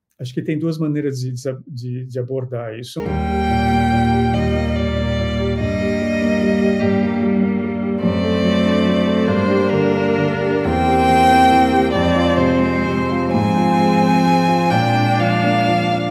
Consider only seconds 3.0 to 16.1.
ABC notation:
X:1
M:6/8
L:1/16
Q:3/8=47
K:Eb
V:1 name="Violin"
g6 e2 d4 | e6 G2 z4 | d6 c2 B4 | g6 d2 c4 |
a6 g2 f4 |]
V:2 name="Viola"
B,6 B,6 | B,6 B,6 | C6 D6 | C6 C6 |
C6 D6 |]
V:3 name="Grand piano"
E,, G B,, B, B,, G E,, B, B,, B, B,, G | G,, G G, B, G, G G,, B, G, B, G, G | ^F,, =A ^F, D F, A G,, G D, D D, G | =E,, G =E, C E, G F,, F C, C C, F |
A,, F A, C A, F B,, D F, B, F, D |]
V:4 name="Cello" clef=bass
G,6 G,6 | G,6 G,6 | =A,6 B,6 | B,6 A,6 |
F,6 A,6 |]